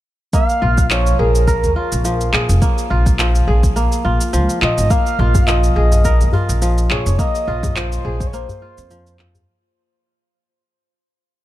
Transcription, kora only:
0.33 A#3
0.62 F4
0.91 F3
1.19 G#4
1.47 A#4
1.76 F4
2.05 F3
2.33 G#4
2.62 A#3
2.90 F4
3.19 F3
3.47 G#4
3.76 A#3
4.05 F4
4.33 F3
4.62 F3
4.90 A#3
5.19 F4
5.47 F3
5.76 G#4
6.05 A#4
6.33 F4
6.62 F3
6.91 G#4
7.19 A#3
7.48 F4
7.76 F3
8.05 G#4
8.33 A#3
8.62 F4
8.91 F3
9.19 F3

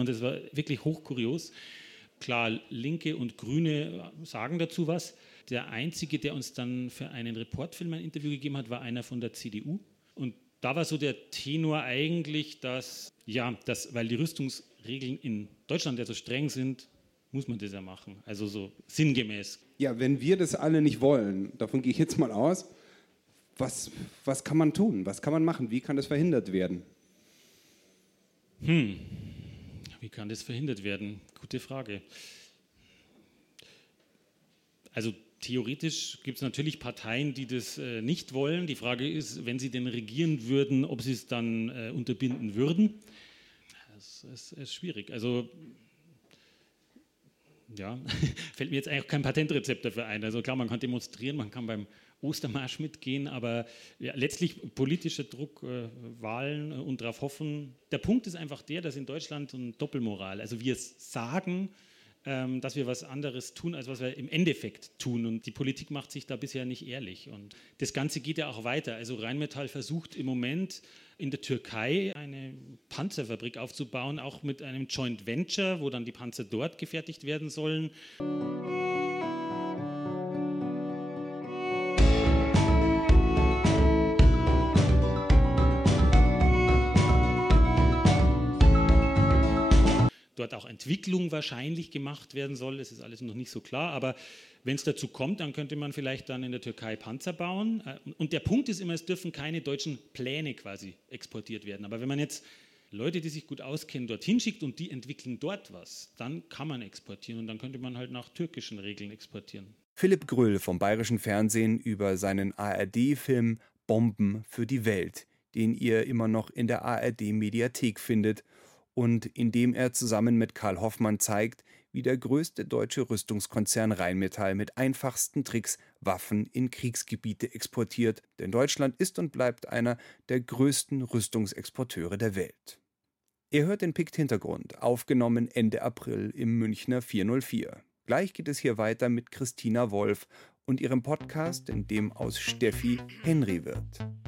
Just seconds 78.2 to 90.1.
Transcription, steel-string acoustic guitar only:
Already playing: D3 F#3 B3 D4 F#4
78.41 B3
78.67 D4
78.95 D4
79.23 B3
79.50 F#3
79.78 D3
80.05 F#3
80.34 D4
80.61 B3
80.89 F#4
81.16 D4
81.44 B3
81.70 F#3

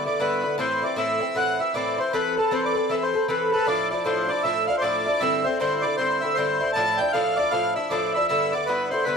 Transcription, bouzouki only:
0.05 D3 B3 E4
0.20 G2 D3 B3 E4
0.43 D3 B3 E4
0.58 A2 E3 C4 E4
0.82 E3 C4 E4
0.96 A2 E3 C4 E4
1.20 E3 C4 E4
1.35 A2 E3 C4 E4
1.59 E3 C4 E4
1.74 A2 E3 C4 E4
1.98 E3 C4 E4
2.13 E3 C4 A4 B4
2.37 C4 A4 B4
2.51 E3 C4 A4 B4
2.75 C4 A4 B4
2.89 E3 C4 A4 B4
3.14 C4 A4 B4
3.28 E3 C4 A4 B4
3.52 C4 A4 B4
3.67 A2 F3 D4 E4
3.90 F3 D4 E4
4.05 A2 F3 D4 E4
4.29 F3 D4 E4
4.43 A2 F3 D4 E4
4.67 F3 D4 E4
4.82 A2 F3 D4 E4
5.06 F3 D4 E4
5.21 G2 D3 C4 E4
5.44 D3 C4 E4
5.60 G2 D3 C4 E4
5.83 D3 C4 E4
5.98 G2 D3 C4 E4
6.22 D3 C4 E4
6.37 G2 D3 C4 E4
6.60 D3 C4 E4
6.75 A2 F3 D4 E4
6.99 F3 D4 E4
7.13 A2 F3 D4 E4
7.37 F3 D4 E4
7.51 A2 F3 D4 E4
7.76 F3 D4 E4
7.90 A2 F3 D4 E4
8.14 F3 D4 E4
8.29 G2 D3 B3 E4
8.53 D3 B3 E4
8.67 G2 D3 B3 E4
8.91 D3 B3 E4
9.05 G2 D3 B3 E4

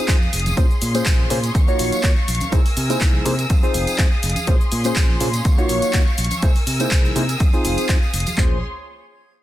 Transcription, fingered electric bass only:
0.09 F2
0.33 F1
0.57 A#1
0.82 A#2
1.06 A#1
1.31 A#2
1.55 D#2
1.79 A#1
1.93 muted fingered electric bass stroke
2.04 D#2
2.28 A#1
2.52 C2
2.66 muted fingered electric bass stroke
2.77 C3
3.01 C2
3.26 C3
3.50 F2
3.63 muted fingered electric bass stroke
3.74 F1
3.88 muted fingered electric bass stroke
3.99 F2
4.23 F1
4.48 A#1
4.72 A#2
4.96 A#1
5.21 A#2
5.45 D#2
5.70 A#1
5.83 muted fingered electric bass stroke
5.94 D#2
6.18 A#1
6.43 C2
6.56 muted fingered electric bass stroke
6.67 C3
6.91 C2
7.16 C3
7.40 F2
7.53 muted fingered electric bass stroke
7.65 F1
7.78 muted fingered electric bass stroke
7.89 F2
8.13 F1
8.38 A#1

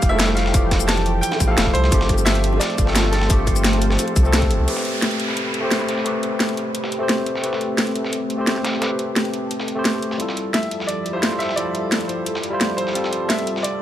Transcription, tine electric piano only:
Already playing: F3 A3 E4 G4
0.09 F3 A3 E4 A4
0.52 E3 F3 A3
0.56 G4
1.47 F3 A3 E4
1.51 A4
1.90 F3 A3 C4
1.94 G4
2.85 F3 A3 C4
2.89 A4
3.28 F3 A3 C4
3.32 G4
4.23 F3 A3 C4
4.27 A4
4.66 A3 C4 G4 B4
5.61 A3 C4 G4 C5
6.04 A3 C4 G4
6.08 B4
6.99 A3 C4 G4
7.03 C5
7.42 A3 C4 G4
7.46 B4
8.37 A3 C4 G4
8.41 C5
8.80 A3 C4 G4 B4
9.75 A3 C4 G4
9.79 C5
10.18 G3 E4 F4
10.22 A4
11.13 G3 E4 F4 C5
11.56 G3 E4 F4
11.60 A4
12.50 G3 E4 F4
12.54 C5
12.93 G3 C4 F4
12.97 A4

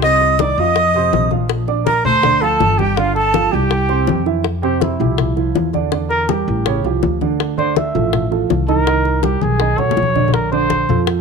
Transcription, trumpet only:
0.04 D#5
0.40 D5
0.59 D#5
1.86 A#4
2.05 C5
2.42 A4
2.78 G4
2.97 F4
3.15 A4
3.52 G4
4.63 G4
4.81 E4
6.10 A#4
6.30 G4
7.58 C5
7.77 E5
8.68 A#4
9.24 G4
9.42 G#4
9.78 C#5
10.34 A#4
10.52 C5

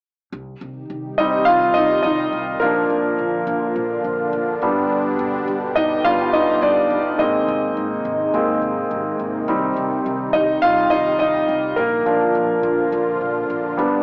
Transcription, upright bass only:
0.33 C2
0.61 C2
0.90 C2
1.18 C2
1.47 C2
1.75 C2
2.04 C2
2.33 C2
2.61 A#1
2.90 A#1
3.19 A#1
3.47 A#1
3.76 A#1
4.04 A#1
4.33 A#1
4.62 G1
5.19 G1
5.48 G1
5.77 G1
6.05 G1
6.34 G1
6.62 G1
6.90 G1
7.19 G#1
7.48 G#1
7.77 G#1
8.05 G#1
8.34 G#1
8.62 G#1
8.91 G#1
9.19 G#1
9.48 C2
9.77 C2
10.06 C2
10.34 C2
10.63 C2
10.92 C2
11.20 C2
11.49 C2
11.78 A#1
12.06 A#1
12.35 A#1
12.63 A#1
12.92 A#1
13.21 A#1
13.50 A#1
13.79 G1

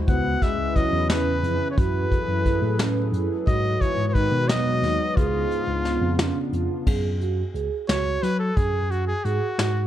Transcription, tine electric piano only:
0.08 C#2
0.58 C#2
0.93 E2
1.43 F2
1.78 F#2
2.28 F#2
2.62 A2
3.12 F#2
3.47 G#2
3.98 G#2
4.32 B2
4.82 D#2
5.17 C#2
5.67 C#2
6.01 F2
6.53 F2
6.87 F#2
7.55 C#2
7.89 C#2
8.23 F#3
8.57 F#2
9.25 G#2
9.59 G#2

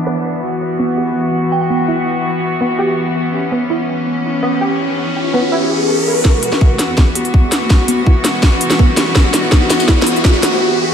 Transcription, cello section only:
Already playing: E3 B3 D4
0.43 F#4
3.33 C#4
6.25 E3 B3 F#4

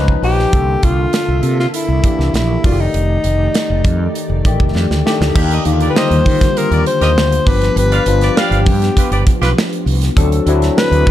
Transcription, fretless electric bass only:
Already playing: C#2
0.22 A#1
0.53 C2
0.83 C2
1.28 C2
1.43 C3
1.88 C2
2.19 C2
2.34 A#1
2.64 F1
2.94 F1
3.24 F1
3.70 F1
3.84 F2
4.30 F1
4.45 A1
4.60 F1
4.75 F2
4.91 D2
5.20 D2
5.35 D#2
5.66 D#2
6.11 D#2
6.26 D#3
6.71 D#2
7.01 D#2
7.16 D2
7.46 G1
7.76 G1
8.06 G1
8.51 G1
8.66 G2
9.11 G1
9.41 B1
9.86 C2
10.17 D2
10.46 D2
10.91 D2
11.07 D3

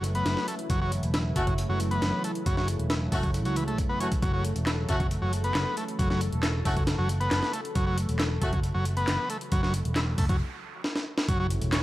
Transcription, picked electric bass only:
Already playing: F#1
0.26 F#1
0.70 F#1
1.03 E1
1.36 F#1
1.69 F#1
2.02 F#1
2.46 F#1
2.80 E1
3.12 F#1
3.46 C#2
3.79 F#1
4.23 F#1
4.56 E1
4.89 F#1
5.22 F#1
5.55 F#1
5.99 F#1
6.33 E1
6.66 F#1
6.99 F#1
7.32 F#1
7.76 F#1
8.09 E1
8.42 F#1
8.75 F#1
9.08 F#1
9.52 F#1
9.86 E1
10.18 F#1
11.29 F#1
11.62 E1

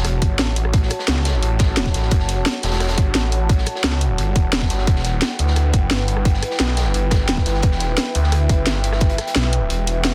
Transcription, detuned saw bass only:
Already playing: E1
0.22 G1
0.39 A1
1.08 C#2
1.43 A1
1.94 A1
2.12 F#1
2.63 E1
2.98 G1
3.15 A1
3.84 C#2
4.18 G1
4.36 E1
4.70 G1
4.87 E1
5.39 D2
5.74 F#1
5.91 G1
6.60 B1
6.94 G1
7.46 G1
7.63 E1
8.15 D2
8.49 F#1
8.67 G1
9.36 B1
9.70 E1

